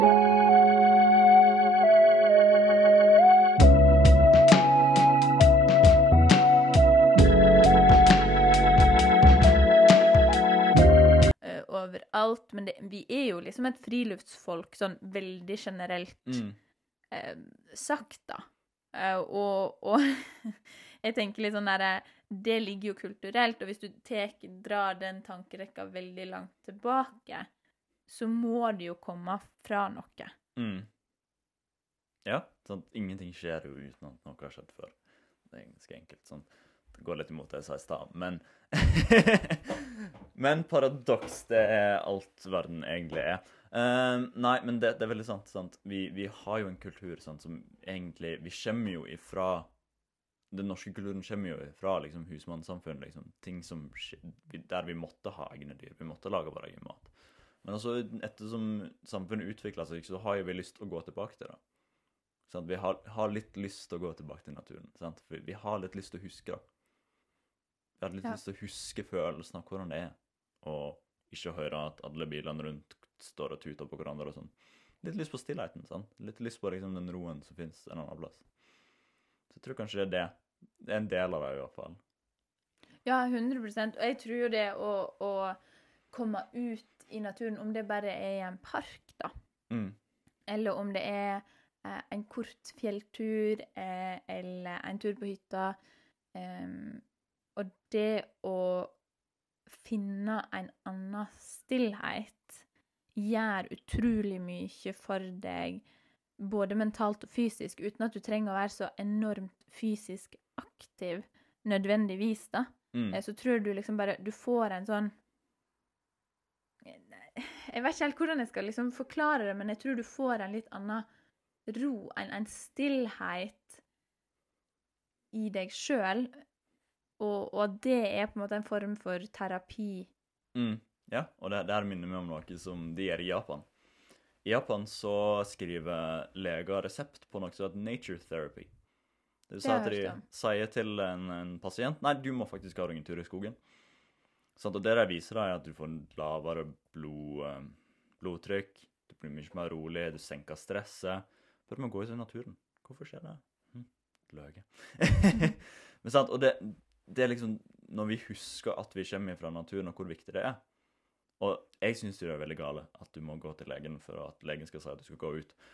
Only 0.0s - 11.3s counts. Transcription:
0.00 3.55 G#3 medium
0.00 3.57 G#3 medium
0.00 3.57 F#4 medium
0.00 3.56 G#4 medium
0.00 3.57 C#5 medium
0.00 0.50 G#5 loud
0.06 0.11 E5 medium
0.11 3.61 F#5 medium
0.49 1.85 F#5 loud
1.83 2.27 E5 medium
2.29 3.19 D#5 loud
3.18 3.65 F#5 loud
3.58 4.24 C#2 loud
3.58 7.13 C#3 medium
3.58 7.15 C#3 medium
3.58 7.15 B3 medium
3.58 7.14 C#4 medium
3.58 10.73 E4 medium
3.58 7.15 B4 medium
3.58 kick medium
3.58 closed hi-hat medium
3.62 7.15 C#5 medium
3.62 4.53 E5 loud
3.62 7.16 E5 medium
4.05 kick medium
4.05 closed hi-hat medium
4.33 4.40 E2 soft
4.33 snare soft
4.48 5.39 G#5 loud
4.48 snare loud
4.48 closed hi-hat medium
4.53 finger snap medium
4.96 snare soft
4.96 closed hi-hat medium
5.22 closed hi-hat soft
5.40 6.13 E5 loud
5.40 kick medium
5.40 closed hi-hat medium
5.69 snare soft
5.83 5.95 E2 medium
5.83 kick medium
5.83 snare soft
5.83 closed hi-hat medium
6.12 6.28 E2 medium
6.12 6.75 F#5 loud
6.30 finger snap medium
6.30 snare loud
6.30 closed hi-hat medium
6.74 7.17 E5 medium
6.74 kick medium
6.74 closed hi-hat medium
7.16 7.59 F#1 loud
7.16 10.71 F#3 medium
7.16 10.73 F#3 medium
7.16 10.73 A3 medium
7.16 10.72 C#4 medium
7.16 10.73 G#4 medium
7.16 10.73 A4 medium
7.16 10.73 B4 medium
7.16 10.73 G#5 medium
7.16 kick loud
7.16 closed hi-hat medium
7.20 10.74 B4 medium
7.20 7.67 E5 loud
7.20 10.74 E5 medium
7.64 8.94 F#1 medium
7.64 9.45 F#5 loud
7.64 closed hi-hat medium
7.89 kick medium
7.89 snare soft
8.07 snare loud
8.07 closed hi-hat medium
8.11 finger snap loud
8.54 closed hi-hat medium
8.78 kick medium
8.78 closed hi-hat medium
8.99 9.10 C#2 medium
8.99 closed hi-hat medium
9.23 9.64 C#2 loud
9.23 kick loud
9.27 snare soft
9.42 10.30 E5 loud
9.42 kick medium
9.42 snare soft
9.42 closed hi-hat medium
9.89 finger snap medium
9.89 snare loud
9.89 closed hi-hat medium
10.15 kick medium
10.29 10.35 G#5 medium
10.33 10.78 F#5 medium
10.33 closed hi-hat medium
10.74 11.31 D#2 loud
10.74 11.31 D#3 medium
10.74 11.31 C#4 medium
10.74 11.31 F4 medium
10.74 10.84 F4 medium
10.74 11.31 G4 medium
10.74 11.31 C5 medium
10.74 kick loud
10.74 closed hi-hat medium
10.79 11.31 D#5 medium
10.79 11.31 F5 medium
10.84 11.31 G4 medium
11.22 kick medium
11.22 closed hi-hat medium

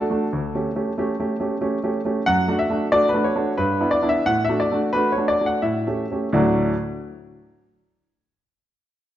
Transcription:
0.00 1.90 A4 medium
0.10 0.26 A3 soft
0.10 0.27 D4 soft
0.10 0.27 F#4 soft
0.33 0.54 D2 medium
0.55 0.70 A3 soft
0.55 0.71 C#4 soft
0.55 0.71 G4 soft
0.76 0.91 A3 soft
0.76 0.92 C#4 soft
0.76 0.92 G4 soft
0.98 1.13 A3 soft
0.98 1.14 C#4 soft
0.98 1.14 G4 medium
1.20 1.35 A3 soft
1.20 1.36 C#4 soft
1.20 1.35 G4 soft
1.40 1.56 A3 soft
1.40 1.56 C#4 soft
1.40 1.57 G4 soft
1.61 1.77 A3 soft
1.61 1.78 C#4 soft
1.61 1.78 G4 soft
1.84 1.99 A3 soft
1.84 1.99 C#4 soft
1.84 2.00 G4 soft
2.05 2.21 A3 soft
2.05 2.21 C#4 soft
2.05 2.22 G4 soft
2.26 2.48 F#2 medium
2.26 2.56 F#5 medium
2.48 2.64 A3 soft
2.48 2.64 D4 soft
2.48 2.65 F#4 soft
2.59 2.92 E5 medium
2.70 2.86 A3 soft
2.70 2.86 D4 soft
2.70 2.86 F#4 soft
2.92 3.08 A3 soft
2.92 3.08 D4 soft
2.92 3.09 F#4 medium
2.92 3.09 D5 medium
3.09 3.26 B4 medium
3.14 3.30 A3 soft
3.14 3.30 D4 soft
3.14 3.31 F#4 soft
3.24 3.55 C#5 medium
3.36 3.52 A3 soft
3.36 3.52 D4 soft
3.36 3.53 F#4 soft
3.58 3.80 G2 medium
3.58 3.88 B4 medium
3.80 3.97 B3 soft
3.80 3.97 D4 soft
3.80 3.97 E4 soft
3.91 4.09 D5 medium
4.02 4.19 B3 soft
4.02 4.19 D4 soft
4.02 4.19 E4 soft
4.09 4.26 E5 medium
4.26 4.48 A2 medium
4.26 4.43 F#5 medium
4.45 4.61 E5 medium
4.49 4.65 A3 soft
4.49 4.66 D4 soft
4.49 4.66 F#4 soft
4.60 4.80 D5 medium
4.72 4.88 A3 soft
4.72 4.88 D4 soft
4.72 4.89 F#4 soft
4.93 5.10 A3 soft
4.93 5.11 D4 soft
4.93 5.11 F#4 soft
4.93 5.11 B4 medium
5.12 5.29 C#5 medium
5.17 5.34 A3 soft
5.17 5.34 D4 soft
5.17 5.35 F#4 soft
5.28 5.46 D5 medium
5.40 5.57 A3 soft
5.40 5.57 D4 soft
5.40 5.58 F#4 soft
5.46 5.64 F#5 medium
5.62 5.86 A2 medium
5.62 6.34 E5 medium
5.87 6.04 A3 soft
5.87 6.05 C#4 soft
5.87 6.05 G4 soft
6.11 6.28 A3 soft
6.11 6.28 C#4 soft
6.11 6.29 G4 soft
6.33 6.72 D2 medium
6.33 6.72 A2 medium
6.33 6.73 F#3 medium
6.33 6.73 A3 medium
6.33 6.73 D4 medium
6.33 6.73 F#4 medium
6.33 6.73 D5 medium

